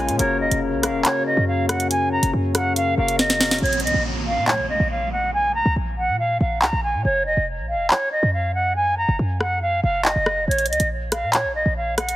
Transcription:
0.00 0.10 A#1 loud
0.00 0.18 C#3 medium
0.00 0.21 G#3 medium
0.00 0.15 A#3 medium
0.00 0.16 F4 medium
0.00 0.21 F4 medium
0.00 0.16 G#4 medium
0.00 0.20 A#4 medium
0.00 0.14 C#5 medium
0.00 3.58 C#5 medium
0.00 0.17 G#5 medium
0.09 0.19 A#2 loud
0.09 closed hi-hat medium
0.18 0.42 F#1 loud
0.18 0.65 C#3 medium
0.18 0.65 A#3 medium
0.18 3.59 A#3 medium
0.18 3.59 C#4 medium
0.18 3.59 F#4 medium
0.18 0.66 F#4 medium
0.18 0.66 A#4 loud
0.18 0.38 C#5 medium
0.18 closed hi-hat medium
0.40 0.51 F1 loud
0.40 0.59 D#5 medium
0.51 0.74 F1 loud
0.51 closed hi-hat medium
0.73 0.90 A#1 loud
0.82 1.45 C#3 medium
0.82 1.45 A#3 medium
0.82 1.45 F#4 medium
0.82 1.46 A#4 medium
0.82 1.02 F5 medium
0.82 cross-stick medium
0.82 closed hi-hat medium
0.89 1.04 F1 loud
1.05 1.24 C#5 loud
1.05 clap loud
1.05 closed hi-hat medium
1.26 1.45 D#5 medium
1.37 2.19 F#2 loud
1.48 1.67 F5 medium
1.69 1.88 F#5 medium
1.69 cross-stick loud
1.69 closed hi-hat medium
1.80 closed hi-hat medium
1.90 2.09 G#5 loud
1.90 closed hi-hat medium
2.12 2.31 A#5 medium
2.23 2.33 F#1 loud
2.23 closed hi-hat medium
2.33 2.95 F#2 loud
2.54 2.86 C#3 medium
2.54 2.86 A#3 medium
2.54 2.86 F#4 medium
2.54 2.86 A#4 medium
2.54 2.74 F#5 medium
2.54 cross-stick medium
2.54 closed hi-hat medium
2.76 2.95 F5 medium
2.76 closed hi-hat medium
2.97 3.59 F#1 loud
2.97 3.28 C#3 medium
2.97 3.29 A#3 medium
2.97 3.29 F#4 medium
2.97 3.29 A#4 medium
2.97 3.17 F5 medium
3.08 closed hi-hat medium
3.19 3.60 D#5 medium
3.19 snare medium
3.30 snare medium
3.30 closed hi-hat medium
3.39 3.56 C#3 medium
3.39 3.56 A#3 medium
3.39 3.56 F#4 medium
3.39 3.56 A#4 medium
3.39 snare loud
3.39 open hi-hat medium
3.51 snare loud
3.51 closed hi-hat soft
3.58 3.85 A#1 loud
3.58 3.81 C#5 medium
3.58 closed hi-hat medium
3.58 downlifter medium
3.66 closed hi-hat medium
3.73 closed hi-hat medium
3.80 3.94 C#2 loud
3.80 4.02 D#5 medium
3.80 closed hi-hat medium
3.87 closed hi-hat medium
3.94 4.39 A#1 loud
4.27 4.45 F5 medium
4.37 4.60 A#2 loud
4.48 4.67 C#5 loud
4.48 clap loud
4.58 4.79 A#1 loud
4.70 4.88 D#5 medium
4.80 5.62 A#1 loud
4.91 5.09 F5 medium
5.12 5.31 F#5 medium
5.34 5.52 G#5 loud
5.55 5.74 A#5 medium
5.66 5.76 C#2 loud
5.76 6.10 A#1 loud
5.98 6.17 F#5 medium
6.09 6.39 A#2 loud
6.19 6.38 F5 medium
6.41 6.64 A#1 loud
6.41 6.59 F5 medium
6.62 6.72 C#2 loud
6.62 6.81 A#5 medium
6.62 clap loud
6.73 6.96 A#1 loud
6.83 7.02 G#5 medium
6.94 7.04 A#2 loud
7.05 7.28 F#1 loud
7.05 7.24 C#5 medium
7.26 7.37 F1 loud
7.26 7.45 D#5 medium
7.37 7.60 F1 loud
7.58 7.76 A#1 loud
7.69 7.88 F5 medium
7.75 7.90 F1 loud
7.90 8.09 C#5 medium
7.90 clap loud
8.12 8.31 D#5 medium
8.23 9.05 F#2 loud
8.33 8.52 F5 medium
8.54 8.73 F#5 medium
8.76 8.95 G#5 loud
8.98 9.17 A#5 medium
9.09 9.19 F#1 loud
9.19 9.81 F#2 loud
9.41 9.59 F#5 medium
9.41 cross-stick medium
9.62 9.81 F5 medium
9.84 10.14 F#1 loud
9.84 10.02 F5 medium
10.05 10.45 D#5 medium
10.05 clap loud
10.16 10.39 F#1 loud
10.26 cross-stick loud
10.37 10.47 F1 loud
10.48 10.71 A#1 loud
10.48 10.67 C#5 medium
10.48 closed hi-hat medium
10.58 closed hi-hat medium
10.66 10.79 C#2 loud
10.66 10.88 D#5 medium
10.66 closed hi-hat medium
10.73 closed hi-hat medium
10.80 11.24 A#1 loud
10.80 closed hi-hat medium
11.12 11.31 F5 medium
11.12 cross-stick medium
11.12 closed hi-hat medium
11.23 11.46 A#2 loud
11.33 11.52 C#5 loud
11.33 clap loud
11.33 closed hi-hat medium
11.44 11.65 A#1 loud
11.55 11.74 D#5 medium
11.66 12.16 A#1 loud
11.77 11.95 F5 medium
11.98 12.16 F#5 medium
11.98 cross-stick loud
11.98 closed hi-hat medium
12.09 closed hi-hat medium

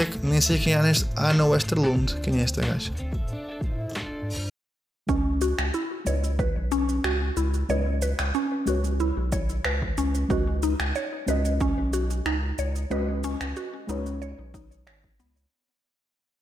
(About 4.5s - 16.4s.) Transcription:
5.07 5.53 C#2 loud
5.07 6.02 G#3 medium
5.07 6.02 C#4 medium
5.07 5.25 C#4 loud
5.07 6.03 F#4 medium
5.07 6.03 B4 medium
5.07 kick loud
5.07 shaker soft
5.11 6.04 D#5 medium
5.41 5.51 F#4 medium
5.41 shaker medium
5.58 5.71 C#2 medium
5.58 finger snap medium
5.58 shaker soft
5.74 5.84 E4 medium
5.74 shaker soft
6.05 6.51 C#2 medium
6.05 7.65 G#3 medium
6.05 7.65 C#4 medium
6.05 7.66 F#4 medium
6.05 7.66 B4 medium
6.05 6.16 C#5 medium
6.05 shaker medium
6.09 7.67 D#5 medium
6.24 shaker soft
6.39 6.49 B4 medium
6.39 kick loud
6.39 shaker soft
6.56 7.00 B1 medium
6.72 6.88 C#4 medium
6.72 shaker medium
6.89 shaker soft
7.04 7.31 C#2 medium
7.04 7.14 F#4 medium
7.04 finger snap medium
7.04 shaker soft
7.37 7.63 C#2 loud
7.37 7.47 E4 medium
7.37 shaker medium
7.54 shaker soft
7.69 8.14 C#2 medium
7.69 7.88 G#3 loud
7.69 7.89 C#4 medium
7.69 7.89 F#4 medium
7.69 7.89 B4 medium
7.69 7.79 C#5 medium
7.69 7.89 D#5 loud
7.69 shaker soft
8.02 8.12 B4 medium
8.02 shaker medium
8.19 8.32 C#2 medium
8.19 finger snap medium
8.19 shaker soft
8.34 8.51 C#4 medium
8.34 shaker soft
8.66 9.12 C#2 medium
8.66 10.26 G#3 medium
8.66 10.26 C#4 medium
8.66 8.77 F#4 medium
8.66 10.27 F#4 medium
8.66 10.27 B4 medium
8.66 10.28 C#5 medium
8.66 shaker medium
8.84 shaker soft
9.00 9.10 E4 medium
9.00 shaker soft
9.17 9.60 B1 medium
9.32 9.42 C#5 medium
9.32 kick loud
9.32 shaker medium
9.49 shaker soft
9.65 9.92 C#2 medium
9.65 9.75 B4 medium
9.65 finger snap medium
9.65 shaker soft
9.82 kick medium
9.97 10.24 C#2 loud
9.97 10.14 C#4 medium
9.97 shaker medium
10.15 shaker soft
10.28 10.75 C#2 medium
10.28 11.24 G#3 medium
10.28 11.24 C#4 medium
10.28 10.40 F#4 medium
10.28 11.25 F#4 medium
10.28 11.25 B4 medium
10.28 kick loud
10.28 shaker soft
10.32 11.26 D#5 medium
10.63 10.73 D#4 medium
10.63 shaker medium
10.80 10.92 C#2 medium
10.80 finger snap medium
10.80 shaker soft
10.95 11.05 C#5 medium
10.95 shaker soft
11.26 11.73 C#2 medium
11.26 12.87 G#3 medium
11.26 12.87 C#4 medium
11.26 12.88 F#4 medium
11.26 11.38 B4 medium
11.26 12.88 B4 medium
11.26 12.89 D#5 medium
11.26 shaker medium
11.45 shaker soft
11.60 11.77 C#4 loud
11.60 kick loud
11.60 shaker soft
11.78 12.21 B1 medium
11.93 12.03 F#4 medium
11.93 shaker medium
12.11 shaker soft
12.26 12.52 C#2 medium
12.26 12.36 D#4 medium
12.26 finger snap medium
12.26 shaker soft
12.58 12.85 C#2 loud
12.58 12.69 C#5 medium
12.58 shaker medium
12.76 shaker soft
12.90 13.36 C#2 loud
12.90 13.10 G#3 loud
12.90 13.10 C#4 medium
12.90 13.11 F#4 medium
12.90 13.01 B4 medium
12.90 13.11 B4 medium
12.90 13.11 D#5 loud
12.90 shaker soft
13.24 13.40 C#4 loud
13.24 shaker medium
13.41 13.53 C#2 loud
13.41 finger snap medium
13.41 shaker soft
13.56 13.66 F#4 medium
13.56 shaker soft
13.87 14.33 C#2 loud
13.87 15.47 G#3 medium
13.87 15.48 C#4 medium
13.87 13.99 D#4 medium
13.87 15.48 F#4 medium
13.87 15.49 B4 medium
13.87 15.49 C#5 medium
13.87 shaker medium
14.06 shaker soft
14.22 14.32 C#5 medium
14.22 shaker soft
14.39 14.88 B1 medium
14.54 14.70 D#4 medium
14.54 kick loud
14.54 shaker medium
14.72 shaker soft
14.87 15.21 G#1 medium
14.87 15.03 C#5 medium
14.87 finger snap medium
14.87 shaker soft
15.04 kick medium
15.19 15.46 C#2 loud
15.19 15.36 B3 medium
15.19 shaker medium
15.37 shaker soft

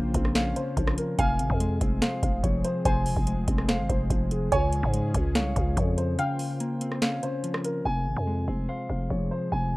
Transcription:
0.00 0.13 A#1 loud
0.00 0.55 C#3 loud
0.00 1.17 C#3 medium
0.00 0.76 A#3 medium
0.00 1.17 A#3 medium
0.00 1.17 F4 medium
0.00 1.17 C5 medium
0.00 0.73 F5 loud
0.00 0.31 G5 medium
0.14 0.54 A#1 loud
0.14 1.19 C4 medium
0.14 kick loud
0.14 closed hi-hat medium
0.25 cross-stick medium
0.35 1.19 C#4 loud
0.35 0.53 F5 medium
0.35 snare loud
0.35 closed hi-hat medium
0.56 1.18 C#3 medium
0.56 0.95 C5 medium
0.56 closed hi-hat medium
0.77 0.97 A#1 loud
0.77 1.19 F3 medium
0.77 kick loud
0.77 closed hi-hat medium
0.87 cross-stick loud
0.98 1.15 A#4 medium
0.98 closed hi-hat medium
1.19 1.41 F1 loud
1.19 2.22 C3 loud
1.19 6.15 F3 medium
1.19 6.15 G#3 medium
1.19 4.49 C4 medium
1.19 4.49 G#4 medium
1.19 1.98 F5 loud
1.19 1.98 G#5 loud
1.19 kick loud
1.19 closed hi-hat medium
1.39 1.49 G#1 loud
1.39 closed hi-hat medium
1.50 1.80 F2 loud
1.50 kick medium
1.60 2.65 G#3 medium
1.60 closed hi-hat medium
1.81 2.01 F1 loud
1.81 2.85 C4 medium
1.81 kick loud
1.81 closed hi-hat medium
2.02 3.06 C5 medium
2.02 2.20 F5 medium
2.02 snare loud
2.02 closed hi-hat medium
2.23 2.43 F1 loud
2.23 2.84 C3 medium
2.23 2.40 F5 medium
2.23 kick loud
2.23 closed hi-hat medium
2.44 2.64 F1 loud
2.44 3.48 F3 medium
2.44 2.61 C#5 medium
2.44 kick loud
2.44 closed hi-hat medium
2.64 2.82 C5 medium
2.64 closed hi-hat medium
2.85 3.08 F1 loud
2.85 3.89 C3 loud
2.85 4.48 C5 loud
2.85 3.65 G#5 loud
2.85 kick loud
2.85 closed hi-hat medium
3.06 3.16 E1 loud
3.06 open hi-hat medium
3.17 3.47 F1 loud
3.17 kick medium
3.27 4.31 G#3 medium
3.27 closed hi-hat medium
3.48 3.81 F1 loud
3.48 4.52 C4 medium
3.48 kick loud
3.48 closed hi-hat medium
3.58 cross-stick medium
3.69 4.52 C5 loud
3.69 3.86 F5 medium
3.69 snare loud
3.69 closed hi-hat medium
3.79 3.89 G#1 loud
3.89 4.09 F1 loud
3.89 4.52 C3 medium
3.89 4.29 C5 medium
3.89 kick loud
3.89 closed hi-hat medium
4.10 4.50 F1 loud
4.10 4.52 F3 medium
4.10 kick loud
4.10 closed hi-hat medium
4.31 4.49 G#4 medium
4.31 closed hi-hat medium
4.52 4.82 C#2 loud
4.52 5.55 C#3 loud
4.52 6.17 C#4 medium
4.52 6.17 G#4 medium
4.52 5.31 C#5 loud
4.52 5.31 G#5 loud
4.52 kick loud
4.52 closed hi-hat medium
4.73 closed hi-hat medium
4.83 5.13 G#2 loud
4.83 kick medium
4.94 5.98 G#3 medium
4.94 closed hi-hat medium
5.14 5.37 C#2 loud
5.14 6.19 C#4 medium
5.14 kick loud
5.14 closed hi-hat medium
5.35 5.55 C2 loud
5.35 6.19 C#5 loud
5.35 5.53 F5 medium
5.35 snare loud
5.35 closed hi-hat medium
5.56 5.76 C#2 loud
5.56 6.17 C#3 medium
5.56 5.74 F5 medium
5.56 kick loud
5.56 closed hi-hat medium
5.77 6.17 F2 loud
5.77 6.18 F3 medium
5.77 5.95 C#5 medium
5.77 kick loud
5.77 closed hi-hat medium
5.98 6.15 C5 medium
5.98 closed hi-hat medium
6.18 7.22 C#3 loud
6.18 7.84 C#3 medium
6.18 7.84 A#3 medium
6.18 7.84 F4 medium
6.18 7.84 C5 medium
6.18 7.40 F5 loud
6.18 6.98 G5 loud
6.18 closed hi-hat medium
6.39 open hi-hat medium
6.60 7.43 A#3 medium
6.60 closed hi-hat medium
6.81 7.86 C4 medium
6.81 closed hi-hat medium
6.92 cross-stick medium
7.02 7.85 C#4 medium
7.02 7.19 F5 medium
7.02 snare loud
7.02 closed hi-hat medium
7.23 7.85 C#3 medium
7.23 7.62 C5 medium
7.23 closed hi-hat medium
7.43 7.85 F3 medium
7.43 closed hi-hat medium
7.54 cross-stick loud
7.64 7.82 A#4 medium
7.64 closed hi-hat medium
7.85 8.08 F1 loud
7.85 8.88 C3 medium
7.85 9.77 F3 medium
7.85 9.77 G#3 medium
7.85 9.77 C4 medium
7.85 9.77 G#4 medium
7.85 8.65 G#5 loud
8.06 8.16 G#1 medium
8.17 8.47 F2 loud
8.27 9.31 G#3 medium
8.48 8.68 F1 loud
8.48 9.52 C4 medium
8.69 9.73 C5 medium
8.69 8.86 F5 medium
8.90 9.10 F1 loud
8.90 9.51 C3 medium
8.90 9.07 F5 medium
9.10 9.30 F1 loud
9.10 9.77 F3 medium
9.10 9.28 C#5 medium
9.31 9.49 C5 medium
9.52 9.74 F1 loud
9.52 9.77 C3 loud
9.52 9.77 G#5 medium
9.73 9.77 E1 loud

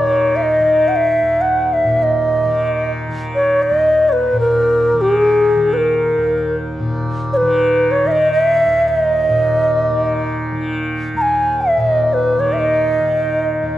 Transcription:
0.00 1.22 D#2 soft
0.00 1.84 A#2 soft
0.00 0.60 D#3 soft
0.00 0.37 C#5 medium
0.36 0.44 E5 soft
0.43 0.90 D#5 medium
0.60 2.45 D#3 soft
0.88 0.97 F#5 soft
0.96 1.43 E5 medium
1.22 3.71 D#2 soft
1.41 1.75 F#5 medium
1.73 2.04 E5 medium
1.84 4.32 A#2 soft
2.03 2.91 D#5 medium
2.45 3.09 D#3 soft
3.09 4.93 D#3 soft
3.35 3.64 C#5 medium
3.63 3.78 D5 medium
3.71 6.17 D#2 soft
3.78 4.10 D#5 medium
4.09 4.37 B4 medium
4.09 4.14 C#5 medium
4.32 6.79 A#2 soft
4.40 5.03 A#4 medium
4.93 5.56 D#3 soft
5.01 5.13 G4 medium
5.13 5.75 G#4 medium
5.56 7.42 D#3 soft
5.73 6.57 A#4 medium
5.73 5.78 B4 medium
6.18 8.66 D#2 soft
6.79 9.28 A#2 medium
7.33 7.93 B4 medium
7.33 7.38 C#5 medium
7.42 8.04 D#3 medium
7.91 8.09 C#5 medium
8.04 9.90 D#3 soft
8.04 8.13 E5 medium
8.12 8.31 D#5 medium
8.32 8.43 D#5 medium
8.43 8.88 E5 medium
8.66 11.13 D#2 medium
8.88 9.00 E5 medium
9.00 10.15 D#5 medium
9.29 11.77 A#2 soft
9.90 10.52 D#3 soft
10.52 12.38 D#3 soft
11.14 13.62 D#2 soft
11.14 11.23 A#5 medium
11.22 11.63 G#5 medium
11.61 11.82 E5 medium
11.77 13.77 A#2 soft
11.77 12.15 D#5 medium
12.13 12.41 B4 medium
12.38 13.00 D#3 medium
12.38 12.54 C#5 medium
12.53 12.61 E5 soft
12.59 13.74 D#5 medium
13.00 13.77 D#3 soft
13.62 13.77 D#2 soft

